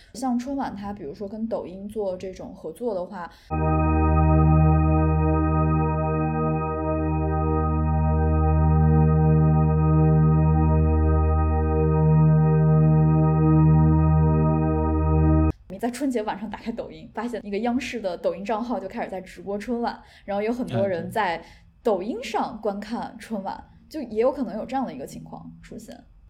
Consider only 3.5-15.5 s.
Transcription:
Already playing: D#2 D#3 D#4 A#4 F5 F#5
6.75 D#2 D#3

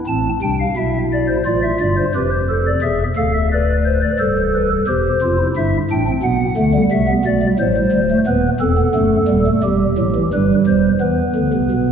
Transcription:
0.07 A1 A2 C4 A5
0.42 C2 C3 D4 G5
0.59 F5
0.77 B1 B2 E4 E5
1.12 D5
1.28 C5
1.46 A1 A2 F4 D5
1.63 E5
1.80 G1 G2 D5
1.96 C5
2.15 F1 F2 G4 B4
2.31 C5
2.49 A4
2.66 D5
2.82 E1 E2 G#4 E5
3.16 D1 D2 A4 F5
3.34 E5
3.52 B4 D5
3.85 C5
4.02 D5
4.19 C1 C2 A4 C5
4.54 B4
4.72 A4
4.87 E1 E2 G4 C5
5.21 F1 F2 F4
5.39 E4
5.56 G1 G2 E4 E5
5.91 A1 A2 D4 G5
6.07 C4
6.23 B1 B2 B3 F#5
6.57 D2 D3 A3
6.74 G3
6.91 C2 C3 A3 E5
7.08 B3
7.25 B1 B2 A3 D5
7.42 G3
7.59 A1 A2 F#3 C5
7.77 G3
7.92 D1 D2
8.10 A3
8.27 D#1 D#2 B3 B4
8.60 E1 E2 C4 A4
8.78 B3
8.95 F#1 F#2 A3
9.28 D#1 D#2 G3
9.46 A3
9.63 E1 E2 G3 G4
9.98 A1 A2 F#3
10.15 E3
10.33 G1 G2 G3 B4
10.67 E1 E2 C5
11.01 E2 E3 B3 B4
11.35 D2 D3
11.53 C2 C3
11.71 B1 B2

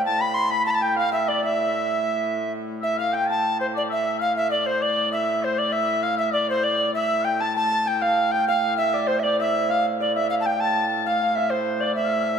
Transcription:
Already playing: C5 D5 F5 G5
0.05 A2 A5
0.20 B5
0.34 C6
0.50 B5
0.66 A5
0.70 A5 B5
0.75 A5
0.81 G5
0.96 F5
1.12 E5
1.27 D5
1.43 E5
2.81 E5
2.97 F5
3.12 G5
3.27 A5
3.58 C5
3.74 A2 D5
3.90 E5
4.05 E5
4.19 F5
4.37 E5
4.50 D5
4.66 C5
4.81 D5
5.12 E5
5.42 C5
5.58 D5
5.72 E5
6.03 F5
6.18 E5
6.33 D5
6.50 C5
6.64 D5
6.94 E5
7.25 G5
7.40 A2 A5
7.56 A5
7.72 A5
7.86 G5
8.01 F5
8.32 G5
8.48 F5
8.78 E5
8.93 D5
9.07 C5
9.19 D5 E5
9.24 D5
9.40 E5
9.55 E5
9.69 F5
10.00 D5
10.15 E5
10.30 F5
10.41 A5
10.45 G5
10.60 A5
11.06 A2 F5
11.21 F5
11.35 E5
11.50 C5
11.81 D5
11.95 E5
12.05 F5
12.13 E5
12.21 F5
12.29 E5

